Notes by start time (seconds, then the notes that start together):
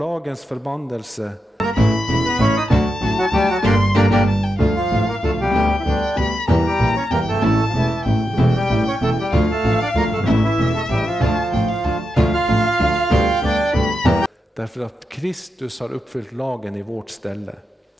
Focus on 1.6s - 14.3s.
Already playing: A#5
1.63 A#3 A#4
1.76 A1 A2 C#3 E3 A3 C#4 E4 B5
2.08 E1 E2 C#3 E3 A3 C#4 E4
2.26 B3 B4
2.39 A1 A2 C#3 E3 A3 C#4 E4 C#5
2.57 D#4 D#5
2.70 D2 D3 F#3 A3 D4 F#4 A5
3.01 A1 A2 D3 F#3 A3 D4 F#4
3.19 F#3 F#4
3.32 D2 D3 F#3 G3 A3 D4 F#4 G4
3.50 F#3 F#4
3.63 G1 A#2 D3 G3 A#3 D4 G4 C6
3.95 G1 A#2 D3 G3 A#3 D4 G4 A#5
4.10 G1 A#2 D3 G3 A#3 D4 G4
4.27 A5
4.43 G5
4.58 D2 D3 F3 A3 D4 F4 F5
4.76 F3 F4
4.91 A1 A2 D3 F3 A3 D4 F4
5.08 A#3 A#4
5.23 D2 D3 F3 A3 D4 F4 A4
5.39 B1 C2 G3 G4
5.47 C2 C#2
5.54 D2 D3 G3 B3 D4 G4 G5
5.79 E3 E4
5.85 D2 D3 G3 B3 D4 G4
6.16 D2 D3 G3 B3 D4 G4 B5
6.48 E2 E3 G3 A#3 E4 G4 A#5
6.66 G3 G4
6.78 A#1 A#2 E3 G3 A#3 E4 G4
6.97 C#4 C#5
7.10 E2 E3 G3 A#3 E4 G4 A#4 G5
7.27 F#1 G1 A3 A4
7.34 G1 G#1
7.42 A1 A2 C#3 E3 A3 C#4 E4 A5
7.69 F3 F4
7.73 E1 E2 C#3 E3 A3 C#4 E4
7.77 E4
8.05 A1 A2 C#3 E3 A3 C#4 E4 G5
8.26 C#1 D1
8.33 D#1 C#3 A3
8.38 E1 E2 E3 A3 C#4 E4
8.55 G3 G4
8.69 A1 A2 C#3 E3 A3 C#4 E4
8.88 C#4 C#5
9.01 E1 E2 C#3 E3 A3 C#4 E4 A4
9.20 G3 G4
9.33 D2 D3 F3 A3 D4 F4 F5
9.52 A3 A4
9.64 A1 A2 D3 F3 A3 D4 F4
9.82 D4 D5
9.95 D2 D3 F3 A3 A#3 D4 F4 A#4
10.10 G1 A3 A4
10.15 F#1 G1
10.23 G#1 A1 A3 C#4 E4 E5
10.27 A1 A2 C#3 E3 A3 E4
10.44 E3 E4
10.58 E1 E2 C#3 E3 A3 C#4 E4
10.75 A3 A4
10.89 A1 A2 C#3 E3 G3 A3 C#4 E4 G4
11.07 F3 F4
11.20 D2 D3 F3 A3 D4 F4 A5
11.52 A1 A2 D3 F3 A3 D4 F4 G5
11.68 F5
11.84 D2 D3 F3 A3 D4 F4 A5
12.17 D2 D3 F3 A3 D4 F4 F5
12.34 F4 F5
12.48 A1 A2 D3 F3 A3 D4 F4
12.79 D2 D3 F3 A3 D4 F4
13.10 D2 D3 G3 B3 D4 G4 G5
13.41 D2 D3 G3 B3 D4 G4 D5
13.45 D4
13.73 D2 D3 G3 B3 D4 G4 B5
14.05 E2 E3 G3 A#3 E4 G4 A#5
14.22 G4 G5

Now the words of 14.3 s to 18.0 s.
därför att Kristus har uppfyllt lagen i vårt ställe.